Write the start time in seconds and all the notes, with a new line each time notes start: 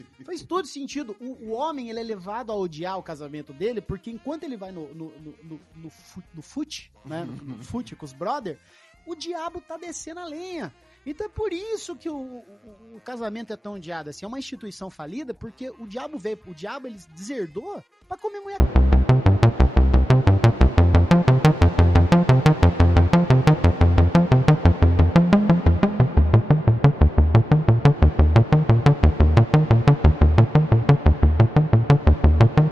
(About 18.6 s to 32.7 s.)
18.75 C2
18.92 C2
19.09 C3
19.26 G2
19.43 A#2
19.60 C2
19.76 C2
19.93 C2
20.10 C3
20.27 G2
20.44 A#2
20.61 C2
20.78 F2
20.94 F2
21.11 F3
21.28 C3
21.44 D#3
21.61 F2
21.78 F2
21.95 F2
22.12 F3
22.29 C3
22.46 D#3
22.63 F2
22.80 F2
22.96 F2
23.13 F3
23.30 C3
23.47 D#3
23.64 F2
23.81 F2
23.98 F2
24.15 F3
24.32 C3
24.48 D#3
24.65 F2
24.82 F2
24.99 F2
25.16 F3
25.33 G#3
25.49 F3
25.66 F2
25.83 G#3
26.00 C3
26.17 D#2
26.34 A#2
26.50 D#3
26.67 A#2
26.84 D3
27.01 D#2
27.18 D#2
27.35 A#2
27.51 D#3
27.68 A#2
27.85 D3
28.02 D#2
28.19 D#2
28.36 A#2
28.52 D#3
28.69 A#2
28.86 D3
29.03 D#2
29.20 D#2
29.37 A#2
29.54 D#3
29.70 A#2
29.87 D3
30.04 D#2
30.21 D#2
30.38 A#2
30.55 D#3
30.72 A#2
30.89 D3
31.06 D#2
31.23 D#2
31.40 A#2
31.56 D#3
31.73 A#2
31.90 D3
32.07 D#2
32.24 D#2
32.40 A#2
32.57 D#3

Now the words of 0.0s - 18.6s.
Faz todo sentido. O, o homem, ele é levado a odiar o casamento dele, porque enquanto ele vai no, no, no, no, no, fu- no fute, né? No fute com os brother, o diabo tá descendo a lenha. Então é por isso que o, o- o casamento é tão odiado assim. É uma instituição falida, porque o diabo veio, o diabo ele deserdou pra comer mulher